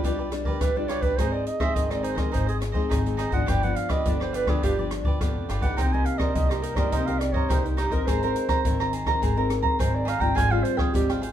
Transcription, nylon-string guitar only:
0.03 B2 G3 D4 F4
0.31 G3 D4 F4
0.61 B2
0.76 G3 D4 F4
1.19 G#2 G#3 C4 D#4
1.60 G#3 C4 D#4
1.76 D#3
1.91 G#3 C4 D#4
2.18 G#3 C4 D#4
2.33 G#2 G#3 C4 D#4
2.75 G#3 C4 D#4
2.91 D#3
3.06 G#3 C4 D#4
3.33 F3 B3 D4
3.49 G2
3.64 F3 B3 D4
4.06 D3 F3 B3 D4
4.47 F3 B3 D4
4.64 G2
4.78 F3 B3 D4
5.21 D3 F3 B3 D4
5.63 A#3 D#4 G4
5.79 C3
5.94 A#3 D#4 G4
6.36 G2 A#3 D#4 G4
6.77 A#3 D#4 G4
6.94 C3
7.07 A#3 D#4 G4
7.50 G2 A#3 D#4 G4
7.91 C4 D#4 A#4
8.07 G#3
8.23 C4 D#4 A#4
8.65 D#3 C4 D#4 A#4
9.07 C4 D#4 A#4
9.22 G#3
9.37 C4 D#4 A#4
9.80 D#3 C4 D#4 A#4
10.21 G3 C4 F4
10.36 G#2
10.51 G3 C4 F4
10.93 G#2 G3 C4 F4

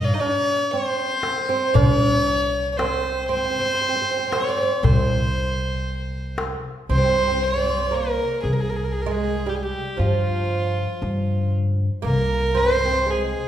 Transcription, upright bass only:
Already playing: G2
1.75 C2
4.83 C2
6.89 C2
8.44 C2
9.99 G2
11.02 G2
12.04 C2

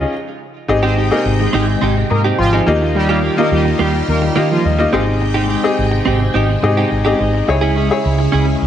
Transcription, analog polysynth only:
0.83 C4 C5
1.11 A#3 A#4
1.40 G#3 G#4
1.54 G#3 G#4
2.10 A#3 A#4
2.38 F3 F4
2.95 G3 G4
3.38 A#3 A#4
3.52 G3 G4
3.80 G3 G4
4.09 A#3 A#4
4.23 G3 G4
4.51 F3 F4

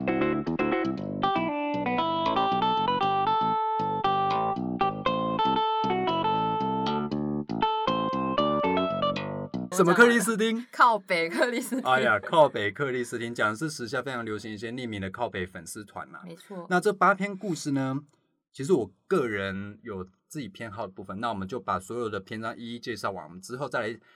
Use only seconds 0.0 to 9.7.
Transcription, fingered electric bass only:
Already playing: C2
0.21 D2
0.47 E2
0.59 D2
0.85 C2
0.97 G1
1.36 B1
1.74 B1
1.99 G1
2.26 A1
2.52 B1
2.77 F#1
3.03 G1
3.41 A1
3.79 G1
4.04 G1
4.30 A1
4.56 B1
4.82 G#1
5.07 A1
5.45 C2
5.84 C2
6.09 F#1
6.35 A1
6.60 C2
6.86 D2
7.11 D2
7.49 A1
7.88 A1
8.13 C2
8.39 D2
8.64 F#2
8.90 F#1
9.16 G1
9.54 B1

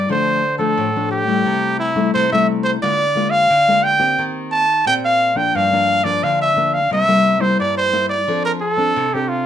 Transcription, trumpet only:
0.11 C5
0.59 A4
1.11 G4
1.80 E4
2.14 C5
2.33 E5
2.64 C5
2.83 D5
3.30 F5
3.84 G5
4.52 A5
4.87 G5
5.05 F5
5.37 G5
5.56 F5
6.04 D5
6.24 F5
6.42 E5
6.74 F5
6.93 E5
7.41 C5
7.60 D5
7.78 C5
8.09 D5
8.45 A#4
8.61 A4
9.14 G4
9.28 F4

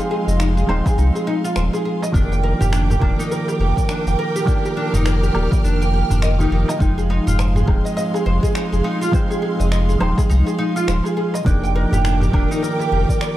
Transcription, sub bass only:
0.27 F1
0.69 D#1
0.98 C2
1.56 D#1
2.14 F1
2.61 F1
3.02 D#1
3.60 F1
4.06 F1
4.94 F1
5.35 D#1
5.64 F1
6.10 F1
6.51 F1
6.80 F1
7.27 F1
7.68 D#1
8.26 F1
8.73 F1
9.60 F1
10.01 D#1
10.30 C2
10.88 D#1
11.46 F1
11.93 F1
12.33 D#1
12.92 F1

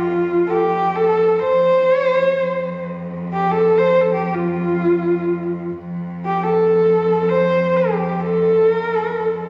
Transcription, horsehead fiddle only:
Already playing: F4
0.47 G4 A4
0.96 A4
1.39 C5
1.92 C#5
2.06 C5
2.21 C#5
2.35 C5
3.33 G4
3.51 A4
3.78 C5
4.01 A4
4.14 G4
4.35 F4
6.25 G4
6.44 A4
7.29 C5
7.77 G4
8.20 A4
8.74 A#4
8.88 A4
9.04 A#4
9.18 A4

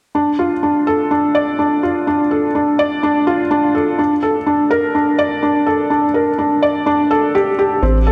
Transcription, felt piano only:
0.15 D4
0.39 F4
0.63 D4
0.87 A4
1.11 D4
1.35 D5
1.59 D4
1.83 F4
2.07 D4
2.31 A4
2.55 D4
2.79 D5
3.03 D4
3.27 F4
3.51 D4
3.75 A4
3.99 D4
4.23 A4
4.47 D4
4.71 A#4
4.95 D4
5.19 D5
5.43 D4
5.66 A4
5.90 D4
6.14 A#4
6.38 D4
6.63 D5
6.86 D4
7.11 A4
7.35 G4
7.59 G4
7.83 C4
8.07 A4

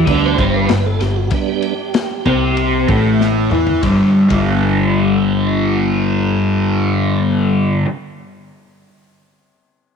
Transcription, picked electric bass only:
0.08 D2
0.39 G1
0.70 G1
1.01 G1
2.26 C2
2.89 A1
3.52 E2
3.83 G1
4.31 G1

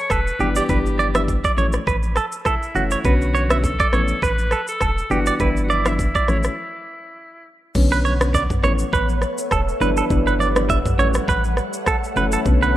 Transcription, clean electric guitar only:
0.11 A4
0.41 G4
0.56 D5
0.70 B4
0.99 D5
1.15 E5
1.45 D5
1.58 C#5
1.87 B4
2.17 A4
2.46 A4
2.75 F#4
2.92 C#5
3.05 B4
3.35 C#5
3.51 E5
3.80 D5
3.93 C#5
4.23 B4
4.52 A4
4.82 A4
5.11 G4
5.27 D5
5.40 B4
5.70 D5
5.86 E5
6.15 D5
6.29 C#5
7.92 B4
8.05 C#5
8.35 D5
8.64 C#5
8.93 B4
9.52 A4
9.81 B4
9.98 A4
10.27 B4
10.40 D5
10.70 E5
10.99 C#5
11.29 B4
11.88 A4
12.17 B4
12.33 A4
12.63 B4

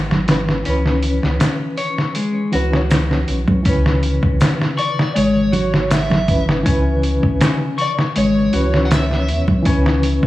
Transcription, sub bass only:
Already playing: G#1
0.67 C#2
1.24 C#2
2.53 C#2
3.28 B1
3.66 C#2
4.23 C#2
5.16 G#1
6.66 C#2
7.24 C#2
8.16 G#1
8.53 C#2
9.28 E2
9.66 C#2
10.23 C#2

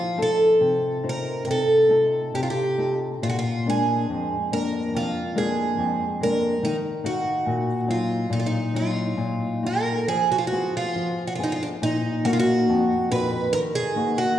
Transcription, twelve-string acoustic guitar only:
Already playing: F4
0.22 A4
1.09 A#4
1.45 A#4
1.51 A4
2.35 G4
2.43 F4
2.50 G4
3.23 F4
3.29 F#4
3.39 F4
3.70 G#4
4.53 A#4
4.97 F4
5.38 G#4
6.23 A#4
6.65 D#4
7.06 F#4
7.91 F4
8.33 D#4
8.39 F4
8.46 D#4
8.76 F4
9.66 A#4
10.08 G#4
10.32 F#4
10.38 F4
10.47 F#4
10.77 F4
11.27 F#4
11.35 F4
11.44 D#4
11.52 F4
11.63 D4
11.83 D#4
12.25 F#4
12.33 F4
12.40 F#4
13.12 B4
13.53 A#4
13.75 G#4
14.18 F#4

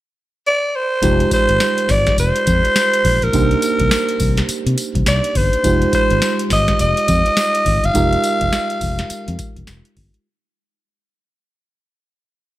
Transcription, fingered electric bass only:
1.03 F1
1.49 G#1
1.89 G#1
2.18 F1
2.47 F2
3.05 A#1
3.22 A#1
3.34 C2
3.80 C2
4.20 C2
4.49 muted fingered electric bass stroke
4.66 C3
4.95 C2
5.07 C2
5.35 G1
5.64 F1
6.11 G#1
6.51 G#1
6.80 F1
7.09 F2
7.66 G#1
7.84 G1
7.95 F1
8.41 F1
8.81 F1
9.11 muted fingered electric bass stroke
9.28 F2
9.56 F1
9.68 F1
9.97 G1

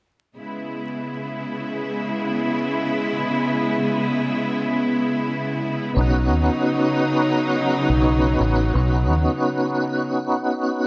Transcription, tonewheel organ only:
5.94 B3 C#4
5.98 D#4 F#4
8.73 B3 C#4
8.78 D#4 F#4

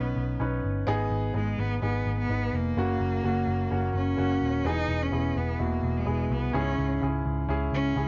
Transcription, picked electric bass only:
Already playing: B1
0.16 B1
0.40 B1
0.64 G1
0.88 G#1
1.10 G#1
1.35 G#1
1.59 G#1
1.82 G#1
2.06 G#1
2.29 G#1
2.53 F1
2.77 F#1
3.00 F#1
3.24 F#1
3.47 F#1
3.71 F#1
3.94 F#1
4.18 F#1
4.41 D#1
4.65 E1
4.89 E1
5.12 E1
5.36 E1
5.60 E1
5.83 E1
6.06 E1
6.30 C2
6.54 C#2
6.78 C#2
7.02 C#2
7.26 C#2
7.49 C#2
7.72 C#2
7.97 C#2

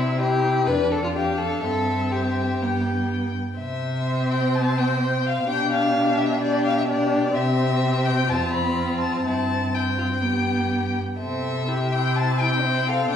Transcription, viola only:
Already playing: C4
0.19 E4
0.67 D4
1.15 D4
1.64 C4
2.61 B3
3.58 C4
5.49 D4
6.42 D4
6.88 D4
7.35 C4
8.29 C4
9.25 C4
9.73 C4
10.22 B3
11.20 C4
11.68 E4
11.91 E4
12.63 C4
13.10 D4

